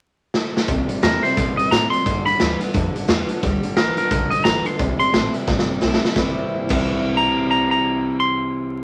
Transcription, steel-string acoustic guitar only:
0.69 1.35 C3 medium
1.03 1.22 E3 medium
1.03 1.23 G3 medium
1.03 1.23 C4 medium
1.03 1.22 E4 medium
1.23 1.38 C4 soft
1.23 1.37 E4 medium
1.38 1.71 E3 medium
1.72 2.05 F3 medium
2.07 2.40 G3 medium
2.41 2.60 G3 medium
2.41 2.61 B3 medium
2.41 2.60 F4 loud
2.61 2.75 B3 medium
2.61 2.74 F4 medium
2.74 3.40 D3 medium
3.08 3.28 G3 medium
3.08 3.28 B3 medium
3.08 3.28 F4 loud
3.29 3.43 B3 medium
3.29 3.42 F4 medium
3.43 3.76 G3 medium
3.77 3.97 G3 medium
3.77 3.97 B3 medium
3.77 3.97 F4 medium
3.98 4.12 B3 medium
3.98 4.11 F4 medium
4.12 4.77 D3 loud
4.46 4.65 G3 medium
4.46 4.66 B3 medium
4.46 4.65 F4 medium
4.67 4.80 B3 soft
4.67 4.79 F4 medium
4.80 5.45 C3 medium
5.14 5.33 E3 medium
5.14 5.34 G3 medium
5.14 5.34 C4 medium
5.14 5.33 E4 loud
5.34 5.48 C4 soft
5.34 5.47 E4 medium
5.48 6.13 G2 medium
5.81 6.01 E3 medium
5.81 6.01 G3 medium
5.81 6.01 C4 medium
5.81 6.01 E4 medium
6.02 6.16 C4 soft
6.02 6.15 E4 medium
6.15 6.69 C3 medium
6.15 6.70 E3 medium
6.15 6.71 G3 medium
6.15 6.71 C4 medium
6.15 6.72 E4 medium
6.69 8.83 C3 medium
6.69 8.83 E3 medium
6.69 8.83 G3 medium
6.69 8.83 C4 medium
6.69 8.83 E4 loud

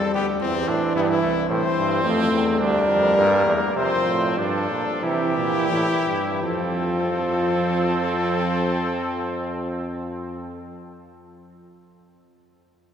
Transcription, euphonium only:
0.00 0.40 G3 loud
0.42 1.47 E3 loud
1.49 2.05 E3 loud
2.04 2.61 A3 loud
2.59 3.58 G3 loud
3.75 4.67 F3 loud
5.03 5.67 E3 loud
5.71 6.41 E3 loud
6.42 10.72 F3 loud

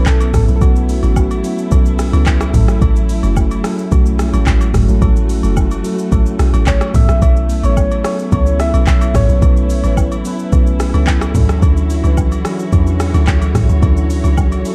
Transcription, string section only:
0.00 11.31 A3 medium
0.00 2.50 B3 medium
0.00 4.70 E4 medium
2.54 6.90 F#3 medium
4.74 6.92 F#4 medium
6.94 11.31 B3 medium
6.94 14.74 E4 medium
11.35 14.74 E3 medium
11.35 14.74 F#4 medium
11.35 14.74 C#5 medium

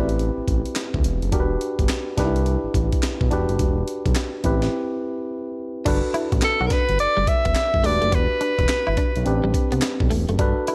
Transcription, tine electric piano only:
0.00 1.30 C4 medium
0.00 1.30 E4 medium
0.00 1.30 G4 medium
0.00 1.31 B4 medium
1.32 2.16 D4 medium
1.32 2.18 F#4 medium
1.32 2.17 G4 medium
1.32 1.42 A#4 medium
1.40 2.18 B4 medium
2.17 3.29 D4 medium
2.17 2.26 D#4 medium
2.17 3.29 G4 medium
2.17 3.30 B4 medium
2.24 3.32 E4 medium
3.30 4.42 D4 medium
3.30 4.42 F#4 medium
3.30 4.43 G4 medium
3.30 4.43 B4 medium
4.44 5.83 C4 medium
4.44 5.83 E4 medium
4.44 5.84 G4 medium
4.44 5.84 B4 medium
5.85 7.80 D4 medium
5.85 7.80 F#4 medium
5.85 7.81 A4 medium
5.85 7.81 B4 medium
7.84 9.22 D4 medium
7.84 9.23 F#4 medium
7.84 9.23 G4 medium
7.84 9.24 B4 medium
9.25 10.36 C4 medium
9.25 10.37 D4 medium
9.25 10.37 G4 medium
9.25 10.37 B4 medium
10.39 10.74 D4 medium
10.39 10.74 F#4 medium
10.39 10.74 A4 medium
10.39 10.74 B4 medium

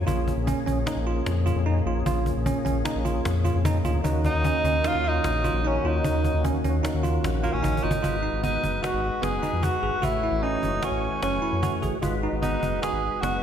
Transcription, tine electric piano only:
0.07 0.30 F4 medium
0.47 0.59 C#4 medium
0.66 0.78 C#4 medium
0.87 0.98 D#4 medium
1.07 1.30 F4 medium
1.46 1.58 F4 medium
1.66 1.78 D#4 medium
1.87 1.98 F4 medium
2.06 2.30 F4 medium
2.46 2.58 C#4 medium
2.65 2.77 C#4 medium
2.85 2.97 D#4 medium
3.05 3.29 F4 medium
3.45 3.57 F4 medium
3.65 3.77 D#4 medium
3.85 3.97 F4 medium
4.04 4.28 D#4 medium
4.45 4.56 C#4 medium
4.65 4.77 C#4 medium
4.85 4.97 D#4 medium
5.05 5.28 F4 medium
5.44 5.56 F4 medium
5.64 5.76 D#4 medium
5.85 5.96 F4 medium
6.05 6.28 D#4 medium
6.44 6.56 C#4 medium
6.64 6.76 C#4 medium
6.83 6.95 D#4 medium
7.03 7.27 F4 medium
7.43 7.55 F4 medium
7.63 7.75 D#4 medium
7.83 7.95 F4 medium
8.03 8.15 F4 medium
8.23 8.35 D#4 medium
8.43 8.67 B3 medium
8.83 9.06 F#4 medium
9.22 9.34 B3 medium
9.43 9.54 D#4 medium
9.63 9.74 F#4 medium
9.83 9.95 G#4 medium
10.02 10.14 F#4 medium
10.23 10.35 E4 medium
10.43 10.66 C#4 medium
10.83 11.06 F#4 medium
11.23 11.34 C#4 medium
11.42 11.54 E4 medium
11.62 11.74 F#4 medium
11.82 11.94 G#4 medium
12.02 12.14 F4 medium
12.23 12.35 D#4 medium
12.43 12.66 B3 medium
12.82 13.06 F#4 medium
13.23 13.34 B3 medium

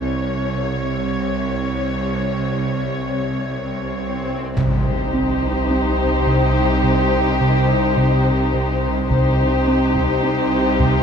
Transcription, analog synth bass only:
4.57 4.91 C3 medium
5.14 5.48 C4 medium
5.70 6.04 C4 soft
6.27 6.61 C3 medium
6.84 7.17 C3 soft
7.41 7.74 C3 medium
7.97 8.31 C3 medium
8.54 8.88 C3 soft
9.10 9.44 C3 medium
9.67 10.01 C4 medium
10.23 10.57 C4 soft
10.80 11.02 C3 medium

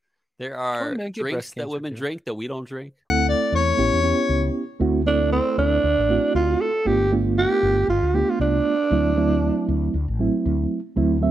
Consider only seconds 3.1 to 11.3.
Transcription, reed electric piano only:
3.10 3.77 A3 medium
3.10 3.78 C4 medium
3.10 3.77 E4 medium
3.10 3.78 A4 medium
3.77 3.99 B3 medium
3.77 3.99 C#4 medium
3.77 3.99 E4 medium
3.77 3.99 G4 medium
4.03 4.62 B3 medium
4.03 4.62 C#4 medium
4.03 4.63 E4 medium
4.03 4.63 G4 medium
4.80 5.00 A3 medium
4.80 5.01 C4 medium
4.80 5.01 E4 medium
4.80 5.01 F#4 medium
5.06 5.84 A3 medium
5.06 5.84 C4 medium
5.06 5.84 E4 medium
5.06 5.84 A4 medium
6.09 6.68 A3 medium
6.09 6.68 C4 medium
6.09 6.68 E4 medium
6.09 6.69 F#4 medium
6.85 7.06 A3 medium
6.85 7.06 B3 medium
6.85 7.06 D4 medium
6.85 7.07 F4 medium
7.11 7.89 A3 medium
7.11 7.89 B3 medium
7.11 7.90 D4 medium
7.11 7.90 F4 medium
8.14 8.73 A3 medium
8.14 8.73 B3 medium
8.14 8.74 D4 medium
8.14 8.74 F4 medium
8.90 9.11 F#3 medium
8.90 9.11 A3 medium
8.90 9.12 C4 medium
8.90 9.12 E4 medium
9.16 9.94 F#3 medium
9.16 9.95 A3 medium
9.16 9.95 C4 medium
9.16 9.95 E4 loud
10.19 10.78 F#3 medium
10.19 10.78 A3 medium
10.19 10.79 C4 medium
10.19 10.79 E4 medium
10.96 11.16 F#3 medium
10.96 11.17 A3 medium
10.96 11.17 C4 medium
10.96 11.17 E4 loud
11.21 11.31 F#3 medium
11.21 11.31 A3 medium
11.21 11.31 C4 medium
11.21 11.31 E5 medium

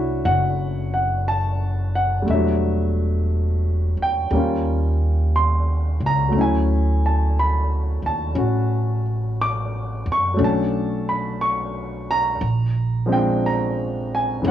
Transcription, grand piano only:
0.00 2.25 A3 soft
0.00 2.28 C#4 soft
0.00 2.30 D4 soft
0.00 2.29 E4 soft
0.00 2.30 F#4 medium
0.00 2.30 C#5 medium
0.00 0.27 E5 medium
0.25 0.92 F#5 medium
0.94 1.28 F#5 medium
1.28 1.91 A5 medium
1.96 2.26 F#5 medium
2.22 4.28 G3 soft
2.22 4.30 A3 soft
2.30 4.34 F#3 soft
2.30 4.32 D4 soft
2.30 3.26 E5 medium
4.02 5.31 G5 medium
4.31 6.34 G3 soft
4.31 6.35 A#3 soft
4.31 6.35 C#4 soft
4.37 6.37 F4 soft
5.36 5.98 C6 medium
6.06 6.38 A#5 medium
6.29 10.32 F#3 soft
6.29 10.35 A3 soft
6.36 8.33 C#4 soft
6.36 10.42 E4 soft
6.41 7.08 G#5 medium
7.06 7.35 A5 medium
7.39 8.02 B5 medium
8.06 9.02 A5 medium
8.35 10.37 C#4 soft
8.35 10.40 F#4 soft
9.41 10.04 D6 medium
10.12 10.40 C#6 medium
10.34 12.39 F#3 soft
10.34 12.41 A3 soft
10.38 12.42 C#4 soft
10.38 12.42 D4 medium
10.44 11.12 A5 medium
11.09 11.42 B5 medium
11.41 12.05 C#6 medium
12.11 13.14 A#5 medium
13.06 14.42 F3 soft
13.06 14.42 G#3 soft
13.06 14.44 C4 soft
13.11 14.45 D4 medium
13.11 13.45 G5 medium
13.46 14.15 A#5 medium
14.15 14.47 G#5 medium
14.42 14.51 E3 soft
14.42 14.51 G#3 soft
14.46 14.51 B3 soft
14.46 14.51 C#4 medium
14.46 14.51 F#5 medium

